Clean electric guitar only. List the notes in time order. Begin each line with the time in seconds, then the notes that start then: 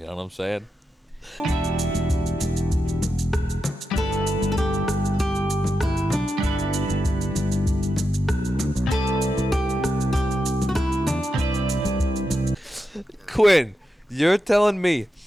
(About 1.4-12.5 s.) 1.45 E3 D4 F#4
1.50 G4 E5
3.92 G3 D4 E4
3.97 A4 B4
6.38 G3 D4 E4
6.44 A4 B4
8.87 C3 C4 E4
8.92 B4 D5
11.34 C3 C4 E4
11.39 B4 D5